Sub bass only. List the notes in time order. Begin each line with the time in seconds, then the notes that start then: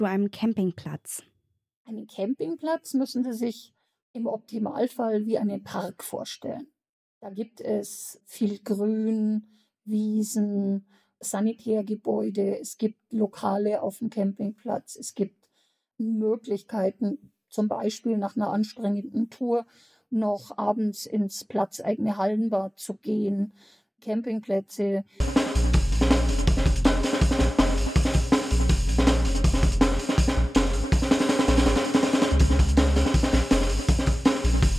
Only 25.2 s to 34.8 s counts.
25.55 A#1
25.74 F1
25.92 A#1
26.29 F1
27.40 A#1
27.59 F1
27.77 G#1
28.51 A#1
28.70 F1
28.88 A#1
29.25 F1
30.37 A#1
30.55 F1
30.74 G#1
31.48 A#1
31.66 G#1
32.32 C#2
33.33 A#1
33.51 F1
33.70 G#1
34.44 A#1
34.63 F1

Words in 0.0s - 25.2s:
einem Campingplatz? Einen Campingplatz müssen Sie sich im Optimalfall wie einen Park vorstellen. Da gibt es viel Grün, Wiesen, Sanitärgebäude, es gibt Lokale auf dem Campingplatz, es gibt Möglichkeiten, zum Beispiel nach einer anstrengenden Tour noch abends ins platzeigene Hallenbad zu gehen. Campingplätze